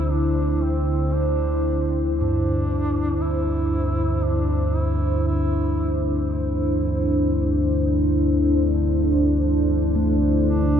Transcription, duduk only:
Already playing: E4
0.12 D4
0.64 C4
1.14 D4
2.18 D4
3.22 E4
4.25 D4
4.76 E4
5.28 E4
10.47 D4

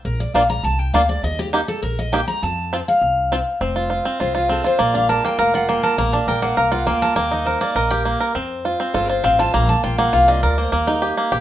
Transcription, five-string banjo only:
0.35 A#3 D4 F4
0.94 A#3 D4 F4
1.53 A#3 D#4 G4
2.13 A#3 D#4 G4
2.73 C4 F4
3.32 C4 F4
3.61 C4
3.76 F4
3.90 F4
4.05 C4
4.20 F4
4.35 F4
4.49 C4
4.64 F4
4.79 A#3
4.94 D4
5.09 A#4
5.25 A#3
5.39 A#4
5.54 F4
5.69 A#3
5.84 A#4
5.98 A#3
6.13 D4
6.28 A#4
6.42 A#3
6.57 A#4
6.72 F4
6.87 A#3
7.02 A#4
7.16 A#3
7.31 D#4
7.46 A#4
7.61 A#3
7.76 A#4
7.91 G4
8.05 A#3
8.20 A#4
8.35 C4
8.65 F4
8.80 C4
8.94 F4
9.10 F4
9.24 C4
9.39 F4
9.54 A#3
9.84 F4
9.98 A#3
10.13 F4
10.28 D4
10.43 A#4
10.58 A#3
10.72 A#3
10.87 D#4
11.02 G4
11.17 A#3
11.32 G4

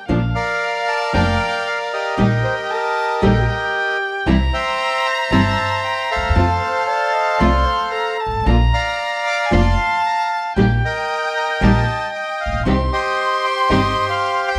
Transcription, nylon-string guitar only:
0.08 F3 A#3 D4 F4
1.13 F3 A#3 D4 F4
2.17 D#3 G3 D#4 G4
3.22 D#3 G3 D#4 G4
4.26 C3 E3 G3 C4 E4
5.32 C3 E3 G3 C4 E4
6.34 C3 F3 A3 C4 F4
7.40 C3 F3 A3 C4 F4
8.46 F3 A#3 D4 F4
9.51 F3 A#3 D4 F4
10.56 D#3 G3 D#4 G4
11.61 D#3 G3 D#4 G4
12.65 C3 D#3 G3 C4 G4
13.70 C3 D#3 G3 C4 G4

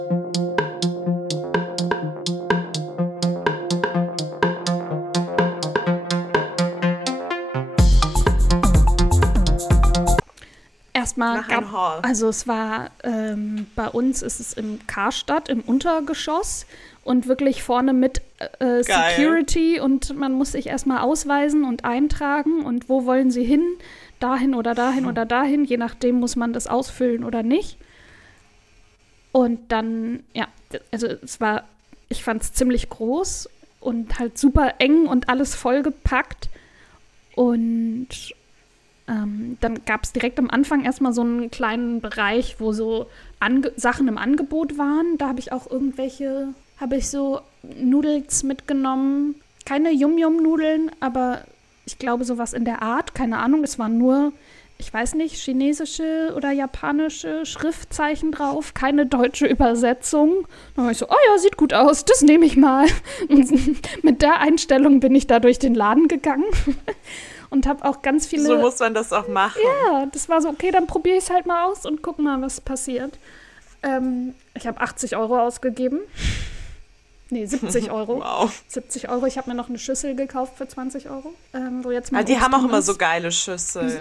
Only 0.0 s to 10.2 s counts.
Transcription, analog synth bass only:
0.23 F1
0.47 F1
0.71 F1
0.95 F1
1.30 D#1
1.43 F2
1.67 F1
1.78 F1
2.15 F1
2.39 F1
2.63 F1
2.87 F1
3.22 D#1
3.35 F2
3.59 F1
3.70 F1
4.07 F1
4.31 F1
4.55 F1
4.79 F1
5.14 D#1
5.27 F2
5.51 F1
5.62 F1
5.99 F1
6.23 F1
6.47 F1
6.71 F1
7.07 D#1
7.20 F2
7.91 F1
8.15 F1
8.39 F1
8.63 F1
8.99 D#1
9.11 F2
9.35 F1
9.47 F1
9.83 F1
10.07 F1

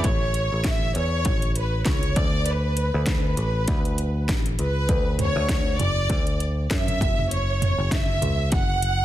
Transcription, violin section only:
0.06 C#5
0.68 E5
0.97 C#5
1.58 B4
1.88 C#5
2.18 D5
2.48 B4
3.09 B4
4.61 B4
5.22 C#5
5.83 D5
6.74 E5
7.34 C#5
7.94 E5
8.54 F#5

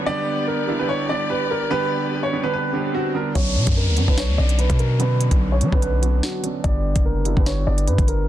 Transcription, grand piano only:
0.06 D3 G3 B3 D4 G4
0.68 D3 G3 B3 D4 E4
0.79 D3 G3 B3 D4 G4
1.10 D3 G3 B3 D4 G4
1.70 D3 G3 B3 D4 G4
2.33 D3 G3 B3 D4 G4
2.43 D3 G3 B3 D4 G4
2.73 D3 G3 B3 D4 G4
3.14 D3 G3 B3 D4 A#4
3.36 D3 F#3 B3
3.97 D3 F#3 B3 C#4 D4
4.07 D3 F#3 B3 C#4 D4
4.37 D3 F#3 B3 C#4 D4
4.99 D3 F#3 B3 C#4 D4
5.61 D3 F#3 B3 C#4 D4
5.72 D3 F#3 B3 C#4 D4
6.02 D3 F#3 B3 C#4 D4
6.43 D3 F#3 B3 C#4 D4
6.64 D3 G3 B3 D4 G4
7.25 D3 G3 B3 D4 E4
7.37 D3 G3 B3 D4 G4
7.67 D3 G3 B3 D4 G4

